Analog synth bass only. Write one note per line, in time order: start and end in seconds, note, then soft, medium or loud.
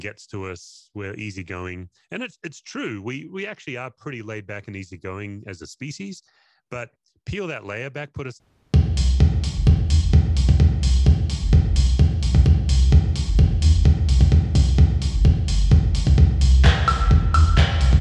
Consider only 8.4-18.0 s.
8.97 9.51 C2 medium
9.56 9.86 G1 medium
9.90 9.99 D#2 loud
10.02 10.11 G1 medium
10.37 10.46 C2 medium
10.83 11.37 C2 medium
11.42 11.60 G1 medium
11.65 11.74 G1 medium
11.76 11.85 C2 loud
12.23 12.32 A#1 medium
12.35 12.43 C2 medium
12.69 13.23 C2 medium
13.28 13.58 G1 medium
13.62 13.71 D#2 loud
13.74 13.83 G1 medium
14.09 14.18 C2 medium
14.55 15.09 C2 medium
15.14 15.32 G1 medium
15.48 16.02 G1 medium
16.07 16.15 C2 medium
16.41 16.96 C2 loud
17.00 17.30 G1 medium
17.34 17.44 D#2 loud
17.46 17.55 G1 medium
17.81 17.90 C2 medium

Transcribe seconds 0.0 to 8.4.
gets to us. We're easygoing, and it's it's true. We we actually are pretty laid back and easygoing as a species, but peel that layer back, put us